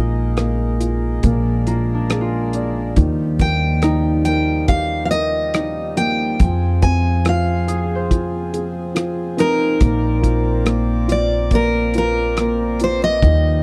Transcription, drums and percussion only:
0.37 cross-stick, closed hi-hat
0.81 closed hi-hat
1.23 kick, closed hi-hat
1.67 closed hi-hat
2.10 cross-stick, closed hi-hat
2.53 closed hi-hat
2.96 kick, closed hi-hat
3.39 kick, closed hi-hat
3.82 cross-stick, closed hi-hat
4.25 closed hi-hat
4.68 kick, closed hi-hat
5.11 closed hi-hat
5.54 cross-stick, closed hi-hat
5.97 closed hi-hat
6.40 kick, closed hi-hat
6.82 kick, closed hi-hat
7.25 cross-stick, closed hi-hat
7.68 closed hi-hat
8.11 kick, closed hi-hat
8.54 closed hi-hat
8.96 cross-stick, closed hi-hat
9.38 closed hi-hat
9.81 kick, closed hi-hat
10.24 kick, closed hi-hat
10.66 cross-stick, closed hi-hat
11.09 closed hi-hat
11.51 kick, closed hi-hat
11.94 closed hi-hat
12.37 cross-stick, closed hi-hat
12.80 closed hi-hat
13.22 kick, closed hi-hat

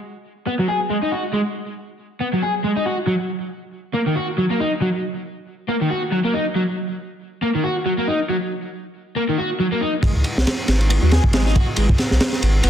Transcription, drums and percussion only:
10.03 kick, ride
10.24 ride
10.38 snare
10.47 snare, ride
10.68 snare, ride
10.81 ride
10.90 ride
11.11 snare, ride
11.24 kick
11.33 snare, ride
11.46 snare
11.56 kick, ride
11.76 ride
11.89 kick
11.98 snare, ride
12.11 snare
12.21 snare, ride
12.33 snare
12.43 ride
12.63 ride

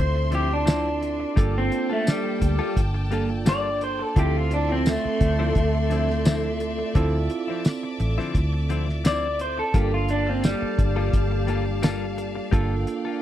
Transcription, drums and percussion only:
0.32 closed hi-hat
0.67 snare, closed hi-hat, tambourine
1.02 closed hi-hat
1.37 kick, closed hi-hat
1.72 closed hi-hat
2.07 snare, closed hi-hat, tambourine
2.42 kick, closed hi-hat
2.77 kick, closed hi-hat
3.12 closed hi-hat
3.46 snare, closed hi-hat, tambourine
3.81 closed hi-hat
4.16 kick, closed hi-hat
4.51 closed hi-hat
4.86 snare, closed hi-hat, tambourine
5.21 kick, closed hi-hat
5.55 kick, closed hi-hat
5.91 closed hi-hat
6.10 snare
6.25 snare, closed hi-hat, tambourine
6.60 closed hi-hat
6.95 kick, closed hi-hat
7.30 closed hi-hat
7.65 snare, closed hi-hat, tambourine
8.00 closed hi-hat
8.19 snare
8.35 kick, closed hi-hat
8.70 closed hi-hat
8.89 snare
9.05 snare, closed hi-hat, tambourine
9.39 closed hi-hat
9.74 kick, closed hi-hat
10.08 closed hi-hat
10.44 snare, closed hi-hat, tambourine
10.79 kick, closed hi-hat
11.13 kick, closed hi-hat
11.48 closed hi-hat
11.83 snare, closed hi-hat, tambourine
12.18 closed hi-hat
12.53 kick, closed hi-hat
12.87 closed hi-hat

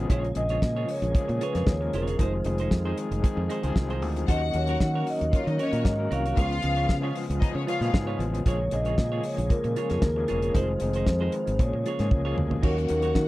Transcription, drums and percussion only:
0.10 kick, closed hi-hat
0.25 closed hi-hat
0.35 closed hi-hat
0.49 closed hi-hat
0.62 kick, snare
0.89 open hi-hat
1.03 closed hi-hat
1.15 kick, closed hi-hat
1.29 closed hi-hat
1.41 closed hi-hat
1.55 snare, closed hi-hat
1.67 kick, snare
1.93 closed hi-hat
2.07 closed hi-hat
2.19 kick, closed hi-hat
2.44 closed hi-hat
2.58 closed hi-hat
2.71 kick, snare
2.98 closed hi-hat
3.12 closed hi-hat
3.24 kick, closed hi-hat
3.50 closed hi-hat
3.63 closed hi-hat
3.76 kick, snare
3.90 closed hi-hat
4.02 open hi-hat
4.16 closed hi-hat
4.28 kick, closed hi-hat
4.54 closed hi-hat
4.67 closed hi-hat
4.80 kick, snare
5.07 open hi-hat
5.21 closed hi-hat
5.33 kick, closed hi-hat
5.48 closed hi-hat
5.59 closed hi-hat
5.73 closed hi-hat
5.85 kick, snare
6.12 closed hi-hat
6.26 closed hi-hat
6.37 kick, closed hi-hat
6.52 closed hi-hat
6.62 closed hi-hat
6.76 closed hi-hat
6.89 kick, snare
7.15 open hi-hat
7.30 closed hi-hat
7.42 kick, closed hi-hat
7.68 closed hi-hat
7.82 snare, closed hi-hat
7.94 kick, snare
8.20 closed hi-hat
8.35 closed hi-hat
8.46 kick, closed hi-hat
8.71 closed hi-hat
8.85 closed hi-hat
8.98 kick, snare
9.23 open hi-hat
9.38 closed hi-hat
9.50 kick, closed hi-hat
9.64 closed hi-hat
9.76 closed hi-hat
9.90 snare, closed hi-hat
10.02 kick, snare
10.28 closed hi-hat
10.42 closed hi-hat
10.55 kick, closed hi-hat
10.80 closed hi-hat
10.93 closed hi-hat
11.06 kick, snare
11.32 closed hi-hat
11.47 closed hi-hat
11.59 kick, closed hi-hat
11.86 closed hi-hat
11.99 snare, closed hi-hat
12.11 kick, high tom
12.38 mid tom
12.51 floor tom
12.63 kick, crash
12.78 closed hi-hat
12.88 closed hi-hat
13.02 closed hi-hat
13.15 kick, snare

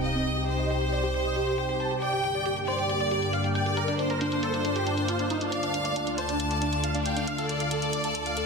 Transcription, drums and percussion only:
0.05 closed hi-hat
0.16 closed hi-hat
0.27 closed hi-hat
0.38 closed hi-hat
0.49 closed hi-hat
0.60 closed hi-hat
0.70 closed hi-hat
0.81 closed hi-hat
0.92 closed hi-hat
1.03 closed hi-hat
1.14 closed hi-hat
1.25 closed hi-hat
1.36 closed hi-hat
1.47 closed hi-hat
1.58 closed hi-hat
1.69 closed hi-hat
1.80 closed hi-hat
1.91 closed hi-hat
2.02 closed hi-hat
2.13 closed hi-hat
2.24 closed hi-hat
2.35 closed hi-hat
2.46 closed hi-hat
2.57 closed hi-hat
2.68 closed hi-hat
2.79 closed hi-hat
2.89 closed hi-hat
3.00 closed hi-hat
3.11 closed hi-hat
3.22 closed hi-hat
3.33 closed hi-hat
3.44 closed hi-hat
3.55 closed hi-hat
3.66 closed hi-hat
3.77 closed hi-hat
3.88 closed hi-hat
3.99 closed hi-hat
4.10 closed hi-hat
4.21 closed hi-hat
4.32 closed hi-hat
4.43 closed hi-hat
4.54 closed hi-hat
4.65 closed hi-hat
4.76 closed hi-hat
4.87 closed hi-hat
4.98 closed hi-hat
5.08 closed hi-hat
5.19 closed hi-hat
5.30 closed hi-hat
5.41 closed hi-hat
5.52 closed hi-hat
5.63 closed hi-hat
5.74 closed hi-hat
5.85 closed hi-hat
5.96 closed hi-hat
6.07 closed hi-hat
6.18 closed hi-hat
6.29 closed hi-hat
6.40 closed hi-hat
6.51 closed hi-hat
6.62 closed hi-hat
6.73 closed hi-hat
6.84 closed hi-hat
6.95 closed hi-hat
7.06 closed hi-hat
7.17 closed hi-hat
7.27 closed hi-hat
7.38 closed hi-hat
7.49 closed hi-hat
7.60 closed hi-hat
7.71 closed hi-hat
7.82 closed hi-hat
7.93 closed hi-hat
8.04 closed hi-hat
8.15 closed hi-hat
8.26 closed hi-hat
8.37 closed hi-hat

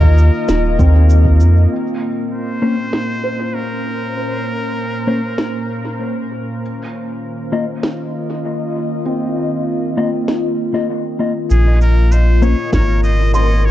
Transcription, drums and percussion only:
0.03 kick
0.18 cabasa
0.49 snare, cabasa
0.79 kick, cabasa
1.10 cabasa
1.25 kick
1.40 cabasa
2.93 snare
5.38 snare
7.83 snare
10.28 snare
11.50 cabasa
11.81 cabasa
12.12 cabasa
12.42 cabasa
12.73 kick, snare, cabasa
13.03 cabasa
13.34 cabasa

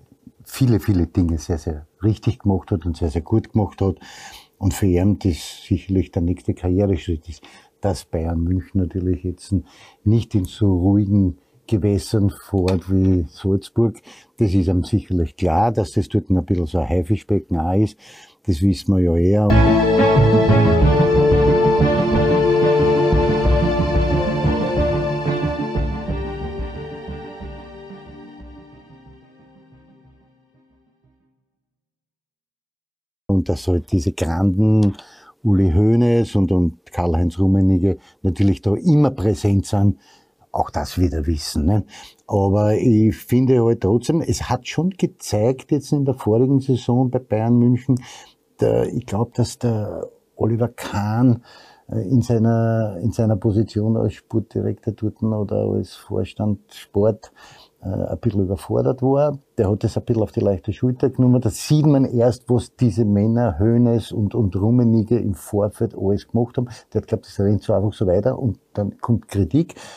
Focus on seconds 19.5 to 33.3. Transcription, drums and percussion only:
19.50 taiko
20.16 taiko mid
20.33 taiko high
20.49 taiko low-mid
20.66 taiko low
20.82 taiko
21.31 taiko
22.14 taiko
23.13 taiko
23.46 taiko
23.95 taiko
24.78 taiko
25.77 taiko
26.09 taiko
26.59 taiko
27.42 taiko
28.40 taiko

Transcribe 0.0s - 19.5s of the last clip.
viele, viele Dinge sehr, sehr richtig gemacht hat und sehr, sehr gut gemacht hat. Und für ihn das sicherlich der nächste Karriereschritt ist, dass Bayern München natürlich jetzt nicht in so ruhigen Gewässern fährt wie Salzburg. Das ist ihm sicherlich klar, dass das dort ein bisschen so ein Haifischbecken auch ist. Das wissen wir ja eher.